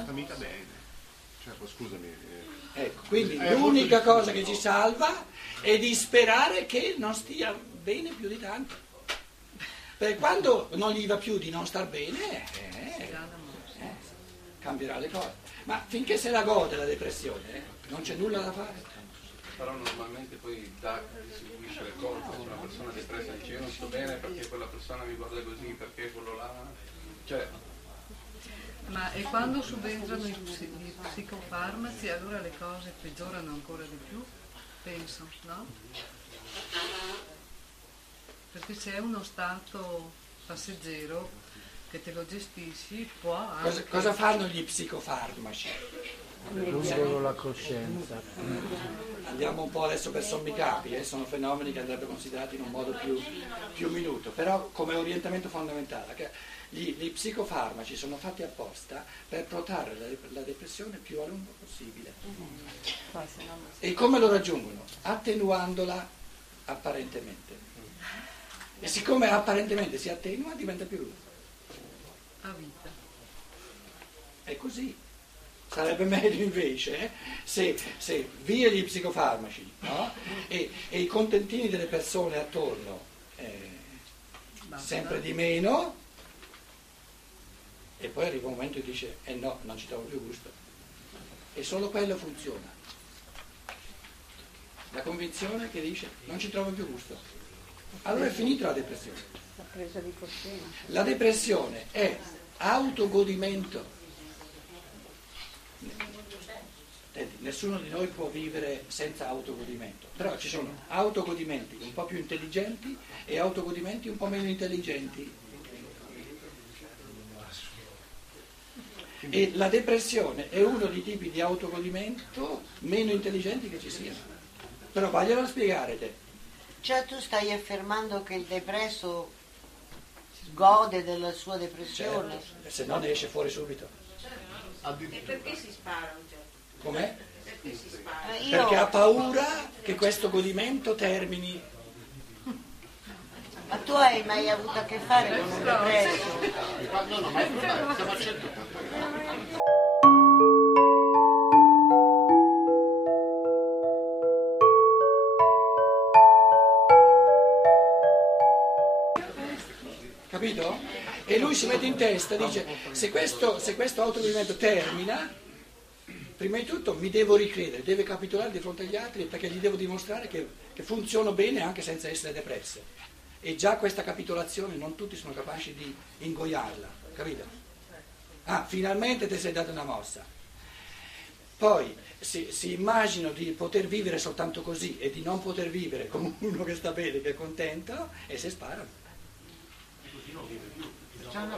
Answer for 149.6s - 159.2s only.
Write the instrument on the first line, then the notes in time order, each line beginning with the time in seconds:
celesta
Already playing: B4 D5 E5 G#5
149.67 D5
150.03 C#4 C#6
150.40 A4
150.76 C#5 B5
151.14 A5
151.52 D4 A5
151.90 B4 F#5
152.29 E4 G#5
152.67 B4
153.06 E5
153.45 B4
153.83 E5
154.22 B4
154.61 A4 C#6
155.01 C#5
155.39 E5 B5
155.77 C#5
156.14 E5 A5
156.52 C#5
156.90 B4 G#5
157.27 D5
157.65 E5 G#5
158.03 D5
158.40 G#5
158.78 D5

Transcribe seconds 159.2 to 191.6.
Capito? E lui si mette in testa, dice, se questo, se questo autogodimento termina, prima di tutto mi devo ricredere, deve capitolare di fronte agli altri perché gli devo dimostrare che, che funziono bene anche senza essere depresse. E già questa capitolazione non tutti sono capaci di ingoiarla, capito? Ah, finalmente ti sei dato una mossa. Poi si, si immaginano di poter vivere soltanto così e di non poter vivere come uno che sta bene, che è contento, e si sparano. C'hanno